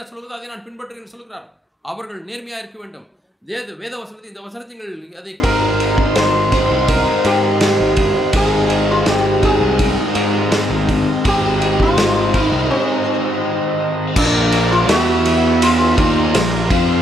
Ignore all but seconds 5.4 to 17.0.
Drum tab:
CC |----------------|----------------|----------------|x---------------|
RD |x-x-x-x-x-x-x-x-|x-x-x-x-x-x-x-x-|x-x-x-x---------|--x-x-x-x-x-x-x-|
SD |----o-o-----o---|----o-------o---|----o-----------|----o-------o---|
BD |o--o--o-o-----o-|o-----o-o-----o-|o--o--o---------|o---------o---o-|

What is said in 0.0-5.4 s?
சொல்கிறதோ அதை நான் பின்பற்றுகிறேன் சொல்கிறார். அவர்கள் நேர்மையாக இருக்க வேண்டும். வேத வேத வசனத்தை இந்த வசனத்தை நீங்கள் அதை